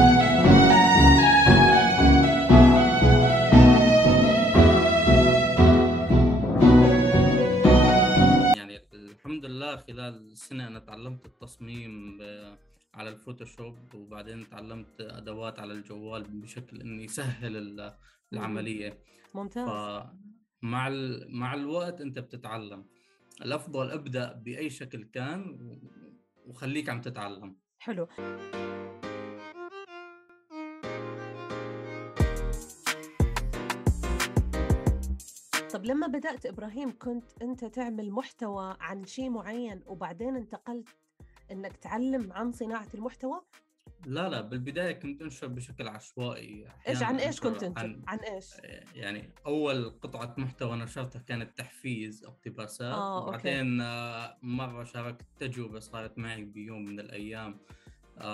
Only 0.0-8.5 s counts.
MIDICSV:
0, 0, Header, 1, 5, 480
1, 0, Start_track
1, 0, Key_signature, 4, "major"
1, 0, Tempo, 513699
1, 420, Time_signature, 4, 2, 24, 8
1, 7979, End_track
2, 0, Start_track
2, 0, Title_t, "Violin section"
2, 0, Program_c, 0, 48
2, 0, Note_on_c, 0, 78, 94
2, 190, Note_off_c, 0, 78, 0
2, 191, Note_on_c, 0, 76, 80
2, 425, Note_off_c, 0, 76, 0
2, 435, Note_on_c, 0, 78, 99
2, 650, Note_off_c, 0, 78, 0
2, 669, Note_on_c, 0, 82, 95
2, 1143, Note_off_c, 0, 82, 0
2, 1146, Note_on_c, 0, 80, 98
2, 1618, Note_on_c, 0, 78, 89
2, 1620, Note_off_c, 0, 80, 0
2, 2095, Note_off_c, 0, 78, 0
2, 2100, Note_on_c, 0, 76, 80
2, 2337, Note_off_c, 0, 76, 0
2, 2349, Note_on_c, 0, 76, 87
2, 2565, Note_off_c, 0, 76, 0
2, 2584, Note_on_c, 0, 78, 81
2, 3058, Note_off_c, 0, 78, 0
2, 3058, Note_on_c, 0, 76, 83
2, 3295, Note_off_c, 0, 76, 0
2, 3296, Note_on_c, 0, 75, 96
2, 4014, Note_off_c, 0, 75, 0
2, 4021, Note_on_c, 0, 76, 83
2, 5701, Note_off_c, 0, 76, 0
2, 6170, Note_on_c, 0, 71, 80
2, 6398, Note_off_c, 0, 71, 0
2, 6415, Note_on_c, 0, 73, 73
2, 6897, Note_off_c, 0, 73, 0
2, 6898, Note_on_c, 0, 71, 77
2, 7123, Note_on_c, 0, 75, 90
2, 7139, Note_off_c, 0, 71, 0
2, 7370, Note_on_c, 0, 78, 90
2, 7371, Note_off_c, 0, 75, 0
2, 7846, Note_off_c, 0, 78, 0
2, 7857, Note_on_c, 0, 78, 82
2, 7979, Note_off_c, 0, 78, 0
2, 7979, End_track
3, 0, Start_track
3, 0, Title_t, "String section"
3, 0, Program_c, 1, 48
3, 0, Note_on_c, 1, 59, 54
3, 0, Note_on_c, 1, 64, 44
3, 0, Note_on_c, 1, 68, 53
3, 142, Note_off_c, 1, 59, 0
3, 143, Note_off_c, 1, 64, 0
3, 144, Note_off_c, 1, 68, 0
3, 418, Note_on_c, 1, 58, 79
3, 422, Note_on_c, 1, 66, 81
3, 423, Note_on_c, 1, 64, 68
3, 619, Note_off_c, 1, 58, 0
3, 621, Note_off_c, 1, 66, 0
3, 622, Note_off_c, 1, 64, 0
3, 903, Note_on_c, 1, 58, 46
3, 906, Note_on_c, 1, 66, 55
3, 907, Note_on_c, 1, 64, 45
3, 1102, Note_off_c, 1, 58, 0
3, 1103, Note_off_c, 1, 66, 0
3, 1104, Note_off_c, 1, 64, 0
3, 1371, Note_on_c, 1, 58, 67
3, 1376, Note_on_c, 1, 64, 65
3, 1376, Note_on_c, 1, 66, 79
3, 1575, Note_off_c, 1, 58, 0
3, 1577, Note_off_c, 1, 64, 0
3, 1577, Note_off_c, 1, 66, 0
3, 1855, Note_on_c, 1, 58, 53
3, 1856, Note_on_c, 1, 64, 46
3, 1860, Note_on_c, 1, 66, 55
3, 2056, Note_off_c, 1, 58, 0
3, 2056, Note_off_c, 1, 64, 0
3, 2058, Note_off_c, 1, 66, 0
3, 2326, Note_on_c, 1, 59, 73
3, 2331, Note_on_c, 1, 64, 78
3, 2334, Note_on_c, 1, 68, 80
3, 2531, Note_off_c, 1, 59, 0
3, 2534, Note_off_c, 1, 64, 0
3, 2535, Note_off_c, 1, 68, 0
3, 2813, Note_on_c, 1, 59, 47
3, 2814, Note_on_c, 1, 64, 48
3, 2815, Note_on_c, 1, 68, 60
3, 3014, Note_off_c, 1, 59, 0
3, 3015, Note_off_c, 1, 64, 0
3, 3015, Note_off_c, 1, 68, 0
3, 3292, Note_on_c, 1, 59, 75
3, 3295, Note_on_c, 1, 63, 67
3, 3296, Note_on_c, 1, 69, 89
3, 3493, Note_off_c, 1, 59, 0
3, 3494, Note_off_c, 1, 63, 0
3, 3495, Note_off_c, 1, 69, 0
3, 3771, Note_on_c, 1, 59, 50
3, 3772, Note_on_c, 1, 63, 49
3, 3776, Note_on_c, 1, 69, 58
3, 3973, Note_off_c, 1, 59, 0
3, 3973, Note_off_c, 1, 63, 0
3, 3975, Note_off_c, 1, 69, 0
3, 4255, Note_on_c, 1, 56, 76
3, 4256, Note_on_c, 1, 66, 75
3, 4257, Note_on_c, 1, 64, 69
3, 4455, Note_off_c, 1, 56, 0
3, 4455, Note_off_c, 1, 66, 0
3, 4456, Note_off_c, 1, 64, 0
3, 4731, Note_on_c, 1, 64, 42
3, 4732, Note_on_c, 1, 56, 51
3, 4734, Note_on_c, 1, 66, 50
3, 4934, Note_off_c, 1, 56, 0
3, 4934, Note_off_c, 1, 64, 0
3, 4935, Note_off_c, 1, 66, 0
3, 5203, Note_on_c, 1, 64, 61
3, 5205, Note_on_c, 1, 56, 66
3, 5205, Note_on_c, 1, 66, 73
3, 5411, Note_off_c, 1, 64, 0
3, 5412, Note_off_c, 1, 56, 0
3, 5412, Note_off_c, 1, 66, 0
3, 5696, Note_on_c, 1, 56, 45
3, 5696, Note_on_c, 1, 64, 43
3, 5700, Note_on_c, 1, 66, 55
3, 5899, Note_off_c, 1, 56, 0
3, 5899, Note_off_c, 1, 64, 0
3, 5901, Note_off_c, 1, 66, 0
3, 6177, Note_on_c, 1, 63, 70
3, 6178, Note_on_c, 1, 59, 72
3, 6180, Note_on_c, 1, 66, 76
3, 6380, Note_off_c, 1, 63, 0
3, 6381, Note_off_c, 1, 59, 0
3, 6382, Note_off_c, 1, 66, 0
3, 6656, Note_on_c, 1, 66, 51
3, 6658, Note_on_c, 1, 59, 43
3, 6658, Note_on_c, 1, 63, 43
3, 6859, Note_off_c, 1, 66, 0
3, 6860, Note_off_c, 1, 59, 0
3, 6860, Note_off_c, 1, 63, 0
3, 7139, Note_on_c, 1, 59, 72
3, 7144, Note_on_c, 1, 63, 63
3, 7144, Note_on_c, 1, 66, 77
3, 7341, Note_off_c, 1, 59, 0
3, 7343, Note_off_c, 1, 63, 0
3, 7343, Note_off_c, 1, 66, 0
3, 7616, Note_on_c, 1, 59, 46
3, 7619, Note_on_c, 1, 63, 47
3, 7620, Note_on_c, 1, 66, 51
3, 7820, Note_off_c, 1, 59, 0
3, 7821, Note_off_c, 1, 63, 0
3, 7821, Note_off_c, 1, 66, 0
3, 7979, End_track
4, 0, Start_track
4, 0, Title_t, "Grand piano"
4, 0, Program_c, 2, 0
4, 0, Note_on_c, 2, 35, 51
4, 0, Note_on_c, 2, 47, 56
4, 0, Note_on_c, 2, 52, 44
4, 0, Note_on_c, 2, 56, 42
4, 0, Note_on_c, 2, 59, 41
4, 0, Note_on_c, 2, 68, 52
4, 141, Note_off_c, 2, 35, 0
4, 141, Note_off_c, 2, 52, 0
4, 141, Note_off_c, 2, 56, 0
4, 143, Note_off_c, 2, 59, 0
4, 143, Note_off_c, 2, 68, 0
4, 144, Note_off_c, 2, 47, 0
4, 239, Note_on_c, 2, 39, 54
4, 300, Note_off_c, 2, 39, 0
4, 302, Note_on_c, 2, 40, 62
4, 354, Note_on_c, 2, 41, 70
4, 361, Note_off_c, 2, 40, 0
4, 412, Note_on_c, 2, 58, 62
4, 414, Note_on_c, 2, 52, 65
4, 414, Note_on_c, 2, 54, 80
4, 415, Note_on_c, 2, 66, 74
4, 416, Note_on_c, 2, 42, 76
4, 416, Note_on_c, 2, 61, 61
4, 417, Note_off_c, 2, 41, 0
4, 616, Note_off_c, 2, 58, 0
4, 617, Note_off_c, 2, 52, 0
4, 617, Note_off_c, 2, 54, 0
4, 618, Note_off_c, 2, 61, 0
4, 618, Note_off_c, 2, 66, 0
4, 619, Note_off_c, 2, 42, 0
4, 887, Note_on_c, 2, 37, 47
4, 888, Note_on_c, 2, 52, 45
4, 891, Note_on_c, 2, 58, 41
4, 891, Note_on_c, 2, 61, 37
4, 892, Note_on_c, 2, 49, 47
4, 896, Note_on_c, 2, 66, 47
4, 1094, Note_off_c, 2, 37, 0
4, 1094, Note_off_c, 2, 52, 0
4, 1096, Note_off_c, 2, 49, 0
4, 1096, Note_off_c, 2, 58, 0
4, 1096, Note_off_c, 2, 61, 0
4, 1098, Note_off_c, 2, 66, 0
4, 1370, Note_on_c, 2, 54, 70
4, 1371, Note_on_c, 2, 42, 77
4, 1371, Note_on_c, 2, 52, 62
4, 1372, Note_on_c, 2, 58, 59
4, 1372, Note_on_c, 2, 61, 67
4, 1376, Note_on_c, 2, 66, 69
4, 1574, Note_off_c, 2, 54, 0
4, 1575, Note_off_c, 2, 42, 0
4, 1575, Note_off_c, 2, 52, 0
4, 1575, Note_off_c, 2, 58, 0
4, 1575, Note_off_c, 2, 61, 0
4, 1577, Note_off_c, 2, 66, 0
4, 1845, Note_on_c, 2, 52, 48
4, 1847, Note_on_c, 2, 49, 59
4, 1848, Note_on_c, 2, 37, 58
4, 1850, Note_on_c, 2, 58, 45
4, 1852, Note_on_c, 2, 61, 42
4, 1854, Note_on_c, 2, 66, 56
4, 2051, Note_off_c, 2, 52, 0
4, 2052, Note_off_c, 2, 37, 0
4, 2052, Note_off_c, 2, 49, 0
4, 2053, Note_off_c, 2, 58, 0
4, 2054, Note_off_c, 2, 61, 0
4, 2055, Note_off_c, 2, 66, 0
4, 2330, Note_on_c, 2, 47, 86
4, 2332, Note_on_c, 2, 52, 69
4, 2332, Note_on_c, 2, 56, 64
4, 2333, Note_on_c, 2, 35, 87
4, 2336, Note_on_c, 2, 59, 63
4, 2339, Note_on_c, 2, 68, 82
4, 2533, Note_off_c, 2, 47, 0
4, 2534, Note_off_c, 2, 52, 0
4, 2534, Note_off_c, 2, 56, 0
4, 2535, Note_off_c, 2, 35, 0
4, 2536, Note_off_c, 2, 59, 0
4, 2538, Note_off_c, 2, 68, 0
4, 2817, Note_on_c, 2, 56, 45
4, 2819, Note_on_c, 2, 47, 57
4, 2820, Note_on_c, 2, 35, 52
4, 2820, Note_on_c, 2, 52, 49
4, 2822, Note_on_c, 2, 59, 44
4, 2823, Note_on_c, 2, 68, 46
4, 3016, Note_off_c, 2, 56, 0
4, 3017, Note_off_c, 2, 35, 0
4, 3017, Note_off_c, 2, 47, 0
4, 3017, Note_off_c, 2, 52, 0
4, 3019, Note_off_c, 2, 59, 0
4, 3019, Note_off_c, 2, 68, 0
4, 3285, Note_on_c, 2, 51, 70
4, 3286, Note_on_c, 2, 35, 75
4, 3286, Note_on_c, 2, 57, 63
4, 3289, Note_on_c, 2, 47, 84
4, 3289, Note_on_c, 2, 59, 57
4, 3289, Note_on_c, 2, 66, 77
4, 3489, Note_off_c, 2, 51, 0
4, 3490, Note_off_c, 2, 35, 0
4, 3490, Note_off_c, 2, 57, 0
4, 3491, Note_off_c, 2, 47, 0
4, 3491, Note_off_c, 2, 66, 0
4, 3492, Note_off_c, 2, 59, 0
4, 3775, Note_on_c, 2, 51, 47
4, 3777, Note_on_c, 2, 57, 44
4, 3779, Note_on_c, 2, 59, 38
4, 3780, Note_on_c, 2, 30, 59
4, 3782, Note_on_c, 2, 42, 57
4, 3783, Note_on_c, 2, 66, 50
4, 3975, Note_off_c, 2, 51, 0
4, 3976, Note_off_c, 2, 57, 0
4, 3977, Note_off_c, 2, 59, 0
4, 3978, Note_off_c, 2, 30, 0
4, 3978, Note_off_c, 2, 42, 0
4, 3979, Note_off_c, 2, 66, 0
4, 4246, Note_on_c, 2, 56, 58
4, 4247, Note_on_c, 2, 52, 86
4, 4250, Note_on_c, 2, 59, 67
4, 4251, Note_on_c, 2, 40, 80
4, 4251, Note_on_c, 2, 66, 76
4, 4450, Note_off_c, 2, 56, 0
4, 4451, Note_off_c, 2, 52, 0
4, 4452, Note_off_c, 2, 59, 0
4, 4453, Note_off_c, 2, 40, 0
4, 4453, Note_off_c, 2, 66, 0
4, 4734, Note_on_c, 2, 52, 48
4, 4735, Note_on_c, 2, 47, 50
4, 4736, Note_on_c, 2, 66, 51
4, 4737, Note_on_c, 2, 35, 50
4, 4737, Note_on_c, 2, 56, 38
4, 4739, Note_on_c, 2, 59, 43
4, 4935, Note_off_c, 2, 47, 0
4, 4935, Note_off_c, 2, 52, 0
4, 4936, Note_off_c, 2, 56, 0
4, 4936, Note_off_c, 2, 66, 0
4, 4937, Note_off_c, 2, 35, 0
4, 4937, Note_off_c, 2, 59, 0
4, 5214, Note_on_c, 2, 52, 76
4, 5214, Note_on_c, 2, 56, 57
4, 5217, Note_on_c, 2, 40, 69
4, 5218, Note_on_c, 2, 59, 58
4, 5220, Note_on_c, 2, 66, 73
4, 5416, Note_off_c, 2, 56, 0
4, 5417, Note_off_c, 2, 52, 0
4, 5418, Note_off_c, 2, 40, 0
4, 5418, Note_off_c, 2, 59, 0
4, 5420, Note_off_c, 2, 66, 0
4, 5695, Note_on_c, 2, 52, 44
4, 5697, Note_on_c, 2, 56, 43
4, 5698, Note_on_c, 2, 59, 40
4, 5700, Note_on_c, 2, 35, 54
4, 5700, Note_on_c, 2, 66, 42
4, 5703, Note_on_c, 2, 47, 47
4, 5898, Note_off_c, 2, 52, 0
4, 5899, Note_off_c, 2, 56, 0
4, 5900, Note_off_c, 2, 59, 0
4, 5901, Note_off_c, 2, 35, 0
4, 5901, Note_off_c, 2, 66, 0
4, 5902, Note_off_c, 2, 47, 0
4, 6007, Note_on_c, 2, 32, 54
4, 6063, Note_off_c, 2, 32, 0
4, 6067, Note_on_c, 2, 33, 62
4, 6121, Note_on_c, 2, 34, 68
4, 6123, Note_off_c, 2, 33, 0
4, 6180, Note_off_c, 2, 34, 0
4, 6180, Note_on_c, 2, 51, 62
4, 6181, Note_on_c, 2, 54, 61
4, 6183, Note_on_c, 2, 47, 78
4, 6185, Note_on_c, 2, 59, 59
4, 6186, Note_on_c, 2, 35, 72
4, 6186, Note_on_c, 2, 66, 69
4, 6382, Note_off_c, 2, 51, 0
4, 6382, Note_off_c, 2, 54, 0
4, 6383, Note_off_c, 2, 47, 0
4, 6384, Note_off_c, 2, 35, 0
4, 6384, Note_off_c, 2, 59, 0
4, 6384, Note_off_c, 2, 66, 0
4, 6663, Note_on_c, 2, 51, 41
4, 6664, Note_on_c, 2, 54, 39
4, 6664, Note_on_c, 2, 59, 39
4, 6665, Note_on_c, 2, 42, 52
4, 6667, Note_on_c, 2, 30, 47
4, 6669, Note_on_c, 2, 66, 49
4, 6863, Note_off_c, 2, 51, 0
4, 6863, Note_off_c, 2, 54, 0
4, 6863, Note_off_c, 2, 59, 0
4, 6864, Note_off_c, 2, 42, 0
4, 6865, Note_off_c, 2, 30, 0
4, 6866, Note_off_c, 2, 66, 0
4, 7141, Note_on_c, 2, 51, 60
4, 7141, Note_on_c, 2, 54, 60
4, 7142, Note_on_c, 2, 35, 84
4, 7144, Note_on_c, 2, 59, 56
4, 7144, Note_on_c, 2, 66, 69
4, 7146, Note_on_c, 2, 47, 81
4, 7341, Note_off_c, 2, 51, 0
4, 7342, Note_off_c, 2, 35, 0
4, 7342, Note_off_c, 2, 54, 0
4, 7343, Note_off_c, 2, 59, 0
4, 7343, Note_off_c, 2, 66, 0
4, 7344, Note_off_c, 2, 47, 0
4, 7623, Note_on_c, 2, 51, 47
4, 7626, Note_on_c, 2, 59, 45
4, 7626, Note_on_c, 2, 66, 49
4, 7627, Note_on_c, 2, 54, 42
4, 7628, Note_on_c, 2, 42, 52
4, 7629, Note_on_c, 2, 30, 55
4, 7823, Note_off_c, 2, 51, 0
4, 7824, Note_off_c, 2, 66, 0
4, 7825, Note_off_c, 2, 42, 0
4, 7825, Note_off_c, 2, 54, 0
4, 7825, Note_off_c, 2, 59, 0
4, 7826, Note_off_c, 2, 30, 0
4, 7979, End_track
5, 0, Start_track
5, 0, Title_t, "Double bass"
5, 0, Program_c, 3, 43
5, 0, Note_on_c, 3, 35, 55
5, 142, Note_off_c, 3, 35, 0
5, 418, Note_on_c, 3, 30, 86
5, 620, Note_off_c, 3, 30, 0
5, 893, Note_on_c, 3, 37, 66
5, 1096, Note_off_c, 3, 37, 0
5, 1370, Note_on_c, 3, 30, 87
5, 1574, Note_off_c, 3, 30, 0
5, 1851, Note_on_c, 3, 37, 55
5, 2054, Note_off_c, 3, 37, 0
5, 2330, Note_on_c, 3, 35, 81
5, 2533, Note_off_c, 3, 35, 0
5, 2812, Note_on_c, 3, 35, 68
5, 3013, Note_off_c, 3, 35, 0
5, 3288, Note_on_c, 3, 35, 87
5, 3491, Note_off_c, 3, 35, 0
5, 3771, Note_on_c, 3, 30, 56
5, 3973, Note_off_c, 3, 30, 0
5, 4246, Note_on_c, 3, 40, 84
5, 4450, Note_off_c, 3, 40, 0
5, 4726, Note_on_c, 3, 35, 58
5, 4931, Note_off_c, 3, 35, 0
5, 5209, Note_on_c, 3, 40, 80
5, 5414, Note_off_c, 3, 40, 0
5, 5697, Note_on_c, 3, 35, 54
5, 5899, Note_off_c, 3, 35, 0
5, 5939, Note_on_c, 3, 33, 49
5, 6172, Note_off_c, 3, 33, 0
5, 6178, Note_on_c, 3, 35, 82
5, 6381, Note_off_c, 3, 35, 0
5, 6662, Note_on_c, 3, 30, 60
5, 6863, Note_off_c, 3, 30, 0
5, 7144, Note_on_c, 3, 35, 77
5, 7343, Note_off_c, 3, 35, 0
5, 7619, Note_on_c, 3, 30, 56
5, 7821, Note_off_c, 3, 30, 0
5, 7979, End_track
0, 0, End_of_file